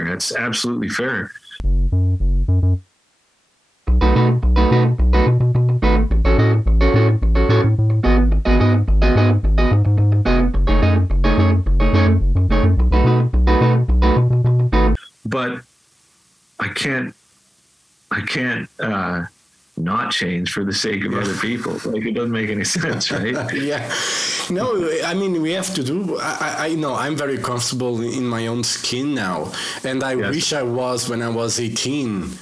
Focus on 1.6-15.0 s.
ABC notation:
X:1
M:4/4
L:1/16
Q:1/4=108
K:Bmix
V:1 name="Clean electric guitar"
z16 | z [A,DFB] [A,DFB] z2 [A,DFB] [A,DFB] z2 [A,DFB] z4 [A,DFB] z | z [CFAc] [CFAd] z2 [CFAc] [CFAc] z2 [CFAc] [CFAc] z3 [B,FGd] z | z [B,FGd] [B,FGd] z2 [B,FGd] [B,FGd] z2 [B,FGd] z4 [B,FGd] z |
z [A,DGc] [A,DGd] z2 [A,DGc] [A,DGc] z2 [A,DGc] [A,DGc] z3 [A,DGc] z | z [A,DFB] [A,DFB] z2 [A,DFB] [A,DFB] z2 [A,DFB] z4 [A,DFB] z |]
V:2 name="Analog synth bass" clef=bass
F,,,2 F,,2 F,,,2 F,, F,, z8 | B,,, B,,, B,,2 B,,,2 B,,2 B,,,2 B,, B,, B,,2 G,,,2 | A,,, A,,, A,,2 A,,,2 A,,2 A,,,2 A,, A,, A,,2 G,,,2- | G,,, G,,, G,,2 G,,,2 G,,2 G,,,2 G,, G,, G,,2 ^E,,,2 |
F,,, F,,, F,,2 F,,,2 F,,2 F,,,2 F,, F,, F,,, F,, F,,, F,, | B,,, B,,, B,,2 B,,,2 B,,2 B,,,2 B,, B,, B,,2 G,,,2 |]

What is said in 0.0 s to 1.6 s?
That's absolutely fair.